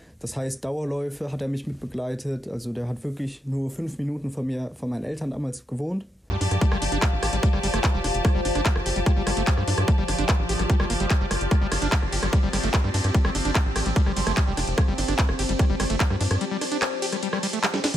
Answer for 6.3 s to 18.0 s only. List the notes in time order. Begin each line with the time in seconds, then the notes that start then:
Already playing: F3 F4 G4 D5 A5
6.31 G2 G3
6.41 G2 D4, open hi-hat
6.51 G2, cross-stick, closed hi-hat
6.61 G3, kick, closed hi-hat
6.72 G1 G3, cross-stick
6.82 G1 D4, open hi-hat
6.92 G1 D4, closed hi-hat
7.02 kick, cross-stick, clap, closed hi-hat
7.12 A1
7.23 A1 G4, cross-stick, open hi-hat
7.33 A1 G3, closed hi-hat
7.43 G3, kick, closed hi-hat
7.53 G1 G3, cross-stick
7.63 G1 G3, open hi-hat
7.74 G1 A3, cross-stick, closed hi-hat
7.84 G3, kick, clap, closed hi-hat
7.94 F1 G3
8.04 F1 D4, cross-stick, open hi-hat
8.14 F1, closed hi-hat
8.25 G3, kick, cross-stick, closed hi-hat
8.35 G1 G3
8.45 G1 D4, open hi-hat
8.55 G1 D4, cross-stick, closed hi-hat
8.65 kick, clap, closed hi-hat
8.76 G1, cross-stick
8.86 G1 G4, open hi-hat
8.96 G1 G3, closed hi-hat
9.06 G3, kick, cross-stick, closed hi-hat
9.16 G1 G3
9.27 G1 G3, cross-stick, open hi-hat
9.37 G1 A3, closed hi-hat
9.47 G3, kick, clap, closed hi-hat
9.57 G2 G3, cross-stick
9.68 G2 D4, open hi-hat
9.78 G2, cross-stick, closed hi-hat
9.88 G3, kick, closed hi-hat
9.98 G1 G3
10.08 G1 D4, cross-stick, open hi-hat
10.19 G1 D4, closed hi-hat
10.29 kick, cross-stick, clap, closed hi-hat
10.39 A1
10.49 A1 G4, open hi-hat
10.59 A1 G3, cross-stick, closed hi-hat
10.70 G3, kick, closed hi-hat
10.80 G1 G3, cross-stick
10.90 G1 A#3, open hi-hat
11.00 G1 G3, closed hi-hat
11.10 G3, kick, cross-stick, clap, closed hi-hat
11.21 G1 G3
11.31 G1 G3, cross-stick, open hi-hat
11.41 G1, closed hi-hat
11.51 G3 C4, kick, cross-stick, closed hi-hat
11.61 G1 G3
11.72 G1 D4, cross-stick, open hi-hat, ride
11.82 G1 D4, closed hi-hat
11.92 kick, clap, closed hi-hat
12.02 G1, cross-stick
12.12 G1 G4, open hi-hat, ride
12.23 G1 G3, cross-stick, closed hi-hat
12.33 G3, kick, closed hi-hat
12.43 G1 G3
12.53 G1 G3, cross-stick, open hi-hat, ride
12.63 G1 A3, closed hi-hat
12.74 G3, kick, cross-stick, clap, closed hi-hat
12.84 G2 G3
12.94 G2 D4, open hi-hat, ride
13.04 G2, cross-stick, closed hi-hat
13.14 G3, kick, closed hi-hat
13.25 G1 G3, cross-stick
13.35 G1 D4, open hi-hat, ride
13.45 G1 D4, closed hi-hat
13.55 kick, cross-stick, clap, closed hi-hat
13.66 A1
13.76 A1 G4, cross-stick, open hi-hat, ride
13.86 A1 G3, closed hi-hat
13.96 G3, kick, closed hi-hat
14.06 G1 G3, cross-stick
14.16 G1 G3, open hi-hat, ride
14.27 G1 A3, cross-stick, closed hi-hat
14.37 G3, kick, clap, closed hi-hat
14.47 F1 G3
14.57 F1 D4, cross-stick, open hi-hat, ride
14.68 F1, closed hi-hat
14.78 G3, kick, cross-stick, closed hi-hat
14.88 G1 G3
14.98 G1 D4, open hi-hat, ride
15.08 G1 D4, cross-stick, closed hi-hat
15.19 kick, clap, closed hi-hat
15.29 G1, cross-stick
15.39 G1 G4, open hi-hat, ride
15.49 G1 G3, closed hi-hat
15.59 G3, kick, cross-stick, closed hi-hat
15.70 G1 G3
15.80 G1 G3, cross-stick, open hi-hat, ride
15.90 G1 A3, closed hi-hat
16.00 G3, kick, clap, closed hi-hat
16.10 G2 G3, cross-stick
16.21 G2 D4, open hi-hat, ride
16.31 G2, cross-stick, closed hi-hat
16.41 G3, closed hi-hat
16.51 G3
16.61 D4, cross-stick, open hi-hat, ride
16.72 D4, closed hi-hat
16.82 cross-stick, clap, closed hi-hat
17.02 G4, open hi-hat, ride
17.12 G3, cross-stick, closed hi-hat
17.23 G3, closed hi-hat
17.33 G3, cross-stick
17.43 G3, open hi-hat, ride
17.53 A3, closed hi-hat
17.63 G3, cross-stick, clap, closed hi-hat
17.74 G3, snare
17.84 D4, snare, open hi-hat, ride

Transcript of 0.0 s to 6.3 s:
Das heißt, Dauerläufe hat er mich mit begleitet. Also der hat wirklich nur fünf Minuten von mir, von meinen Eltern damals gewohnt,